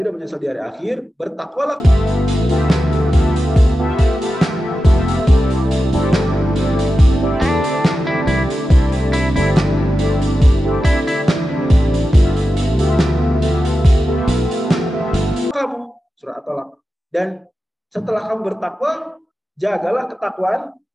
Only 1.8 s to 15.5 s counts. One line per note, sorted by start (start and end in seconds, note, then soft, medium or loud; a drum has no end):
1.80 12.09 A3 medium
1.80 5.24 B3 medium
1.80 2.44 B3 medium
1.80 5.24 F4 medium
1.84 2.50 G1 loud
1.84 2.44 F4 medium
1.84 2.45 G4 medium
1.84 2.45 A4 medium
1.84 2.45 E5 medium
1.84 kick loud
1.84 closed hi-hat medium
2.07 closed hi-hat soft
2.28 closed hi-hat medium
2.49 3.91 D2 medium
2.49 3.08 B3 medium
2.49 3.08 F4 medium
2.49 3.08 G4 medium
2.49 3.09 A4 medium
2.49 3.09 E5 loud
2.49 closed hi-hat medium
2.70 snare loud
2.70 closed hi-hat medium
2.93 closed hi-hat soft
3.12 3.73 B3 medium
3.12 3.73 F4 medium
3.12 3.73 G4 medium
3.12 3.74 A4 medium
3.12 3.74 E5 medium
3.12 kick medium
3.12 closed hi-hat medium
3.36 closed hi-hat medium
3.56 kick loud
3.56 closed hi-hat medium
3.78 4.17 B3 medium
3.78 4.17 F4 medium
3.78 4.17 G4 medium
3.78 4.17 A4 medium
3.78 4.17 E5 loud
3.99 kick medium
3.99 closed hi-hat medium
4.21 4.80 B3 medium
4.21 4.80 F4 medium
4.21 4.80 G4 medium
4.21 4.80 A4 medium
4.21 4.80 E5 medium
4.21 closed hi-hat medium
4.41 snare loud
4.41 closed hi-hat medium
4.84 5.18 F1 medium
4.84 5.22 B3 medium
4.84 5.23 F4 medium
4.84 5.23 G4 medium
4.84 5.23 A4 medium
4.84 5.23 E5 loud
4.84 kick loud
4.84 closed hi-hat medium
5.08 closed hi-hat medium
5.27 5.94 C2 medium
5.27 12.10 D3 medium
5.27 5.87 C4 medium
5.27 8.67 C4 medium
5.27 5.87 E4 medium
5.27 12.09 E4 medium
5.27 5.88 G4 medium
5.27 5.88 A4 medium
5.27 5.88 D5 medium
5.27 kick loud
5.27 closed hi-hat medium
5.50 closed hi-hat medium
5.71 closed hi-hat medium
5.92 7.34 G1 medium
5.92 6.51 C4 medium
5.92 6.51 E4 medium
5.92 6.51 G4 medium
5.92 6.52 A4 medium
5.92 6.52 D5 loud
5.92 closed hi-hat medium
6.13 snare loud
6.13 closed hi-hat medium
6.55 7.16 C4 medium
6.55 7.16 E4 medium
6.55 7.16 G4 medium
6.55 7.16 A4 medium
6.55 7.17 D5 medium
6.55 closed hi-hat medium
6.79 closed hi-hat medium
6.99 kick loud
6.99 closed hi-hat medium
7.21 8.02 C4 medium
7.21 8.02 E4 medium
7.21 8.02 G4 medium
7.21 8.02 A4 medium
7.21 8.02 D5 loud
7.41 7.59 E2 medium
7.41 7.93 D4 medium
7.41 closed hi-hat medium
7.64 closed hi-hat medium
7.84 snare loud
7.84 closed hi-hat medium
8.06 8.65 C4 medium
8.06 8.65 E4 medium
8.06 8.20 E4 medium
8.06 8.65 G4 medium
8.06 8.66 A4 medium
8.06 8.66 D5 medium
8.27 8.44 C2 medium
8.27 8.42 E4 medium
8.27 closed hi-hat medium
8.50 closed hi-hat medium
8.70 9.37 C2 medium
8.70 9.30 C4 medium
8.70 12.10 D4 medium
8.70 9.30 E4 medium
8.70 9.30 G4 medium
8.70 9.31 A4 medium
8.70 9.31 D5 medium
8.70 kick loud
8.70 closed hi-hat medium
8.92 closed hi-hat medium
9.13 9.28 E4 medium
9.13 closed hi-hat medium
9.35 10.77 G1 medium
9.35 9.94 C4 medium
9.35 9.94 E4 medium
9.35 9.49 E4 medium
9.35 9.94 G4 medium
9.35 9.94 A4 medium
9.35 9.94 D5 loud
9.35 closed hi-hat medium
9.56 snare loud
9.56 closed hi-hat medium
9.98 10.59 C4 medium
9.98 10.59 E4 medium
9.98 10.59 G4 medium
9.98 10.59 A4 medium
9.98 10.59 D5 medium
9.98 closed hi-hat medium
10.22 closed hi-hat medium
10.42 kick loud
10.42 closed hi-hat medium
10.63 11.44 C4 medium
10.63 11.45 E4 medium
10.63 11.45 G4 medium
10.63 11.45 A4 medium
10.63 11.45 D5 loud
10.85 10.99 E4 medium
10.85 kick medium
10.85 closed hi-hat medium
11.07 11.20 E4 medium
11.07 closed hi-hat medium
11.28 snare loud
11.28 closed hi-hat medium
11.49 12.08 C4 medium
11.49 12.08 E4 medium
11.49 12.08 G4 medium
11.49 12.09 A4 medium
11.49 12.09 D5 medium
11.70 12.03 A1 medium
11.70 kick loud
11.70 closed hi-hat medium
11.94 closed hi-hat medium
12.13 12.78 G1 loud
12.13 15.51 A3 medium
12.13 12.73 B3 medium
12.13 15.51 B3 medium
12.13 12.73 F4 medium
12.13 15.51 F4 medium
12.13 12.73 G4 medium
12.13 12.74 A4 medium
12.13 12.74 E5 medium
12.13 kick loud
12.13 closed hi-hat medium
12.36 closed hi-hat medium
12.57 closed hi-hat medium
12.78 14.19 D2 medium
12.78 13.36 B3 medium
12.78 13.37 F4 medium
12.78 13.37 G4 medium
12.78 13.37 A4 medium
12.78 13.37 E5 loud
12.78 closed hi-hat medium
12.99 snare loud
12.99 closed hi-hat medium
13.41 14.01 B3 medium
13.41 14.02 F4 medium
13.41 14.02 G4 medium
13.41 14.02 A4 medium
13.41 14.02 E5 medium
13.41 closed hi-hat medium
13.65 closed hi-hat medium
13.85 kick loud
13.85 closed hi-hat medium
14.06 14.87 B3 loud
14.06 14.87 F4 medium
14.06 14.87 G4 medium
14.06 14.88 A4 medium
14.06 14.88 E5 loud
14.27 14.45 B1 medium
14.27 closed hi-hat medium
14.51 closed hi-hat medium
14.70 snare loud
14.70 closed hi-hat medium
14.92 15.51 B3 medium
14.92 15.51 F4 medium
14.92 15.51 G4 medium
14.92 15.51 A4 medium
14.92 15.51 E5 medium
15.13 15.30 G1 medium
15.13 closed hi-hat medium
15.36 closed hi-hat medium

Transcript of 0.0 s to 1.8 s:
tidak menyesal di hari akhir, bertakwalah